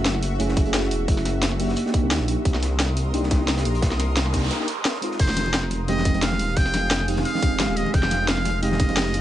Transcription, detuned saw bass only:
Already playing: F#1
0.40 F#1
0.91 E1
1.08 F#1
2.03 C2
2.11 D#2
2.20 A#1
2.28 A#1
2.45 C2
3.14 C2
3.65 A#1
3.82 C2
5.20 F1
5.88 F1
6.40 D#1
6.57 F1
7.51 F1
7.60 G#1
7.69 D#1
7.77 D#1
7.94 F1
8.63 F1
9.14 F#1

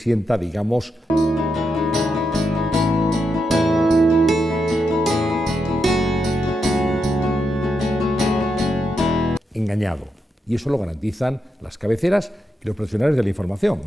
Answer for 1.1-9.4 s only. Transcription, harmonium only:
Already playing: C#5 D#5 G#5
2.72 A3 B5
5.85 F#4 A5
8.98 E4 B4 G#5

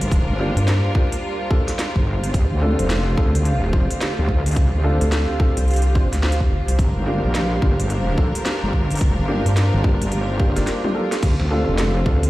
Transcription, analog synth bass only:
0.57 G2
5.02 D2
5.57 C2
6.13 D2
6.51 G1
6.68 C2
9.46 G2
10.57 G1

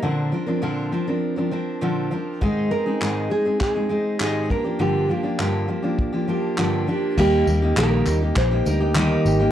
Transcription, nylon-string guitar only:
Already playing: A#4
2.71 A#4
3.31 G#4
3.60 G#4
4.18 G4
4.51 A#4
4.81 G4
5.11 F4
7.20 G4
7.78 A#4
8.38 C5
8.68 A#4
9.27 G4

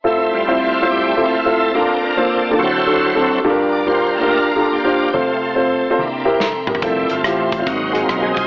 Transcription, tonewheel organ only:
0.07 A3 C4 E4
0.26 E4
0.34 G3 A3 C4 E4 F4
0.85 A4
0.90 G3 A3 C4 E4 G4
1.25 A3 C4 F4
1.60 A4
1.74 A#3 C4 D4 A#4
2.18 D4 A4
2.59 F#3 C4 E4 F#4 A4 C5
3.72 D5
3.88 F4 C5
4.16 A3 A#3 F4
4.29 D4 F4 A#4
4.71 A#3 D4 G4
5.14 A3 C4 F4
5.99 A#3 D4 E4
6.83 G3 A3 C4 E4
7.11 A3 C4 F4
7.65 F#3 A#3 C4 D#4 F#4
8.01 F4
8.23 G#4
8.34 F4 G#4 C5

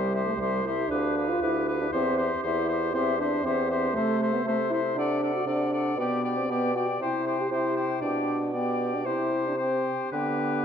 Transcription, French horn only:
Already playing: G3
0.26 A3
0.37 G3
0.65 E4
0.90 D4
1.30 F4
1.43 E4
1.81 D4
1.94 C4
2.44 E4
2.94 C4
3.19 D4
3.44 C4
3.94 A3
4.33 B3
4.45 A3
4.70 E4
4.95 D4
5.34 F#4
5.46 D4
5.98 B3
6.38 C4
6.50 B3
6.76 F#4
7.02 E4
7.40 G4
7.52 E4
8.02 D4
8.54 B3
8.94 D4
9.06 E4
9.47 D4
9.59 C4
10.13 B3

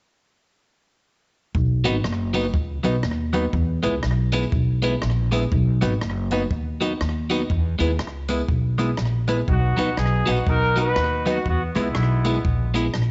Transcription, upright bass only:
1.55 B1
1.85 G#1
2.05 F#1
2.54 C#2
2.85 B1
3.04 D#2
3.53 E2
3.84 C#2
4.04 B1
4.52 B1
5.03 A#1
5.52 B1
5.82 G#1
6.01 F#1
6.51 D#2
7.01 D#2
7.50 E2
7.80 D#2
8.00 C#2
8.48 B1
8.98 A#1
9.48 B1
9.78 C#2
9.98 B1
10.28 A#1
10.47 B1
10.96 D#2
11.46 E2
11.76 C#2
11.95 B1
12.45 A#1
12.95 A#1

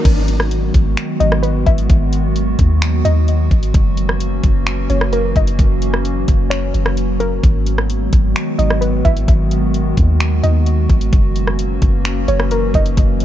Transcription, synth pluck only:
1.20 D#5
1.43 B4
1.67 E5
3.05 D#5
4.90 C#5
5.13 A#4
5.37 D#5
6.50 C#5
7.20 A#4
8.59 D#5
8.81 B4
9.05 E5
10.43 D#5
12.28 C#5
12.51 A#4
12.75 D#5

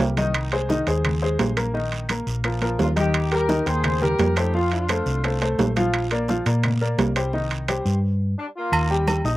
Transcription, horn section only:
2.80 D4 F4
2.98 D#4 G4
3.33 G4 A#4
3.67 G#4 C5
4.02 G4 A#4
4.37 D#4 G4
4.55 C4 F4
4.72 D4 F4
8.38 G3 D4
8.56 A#3 F4

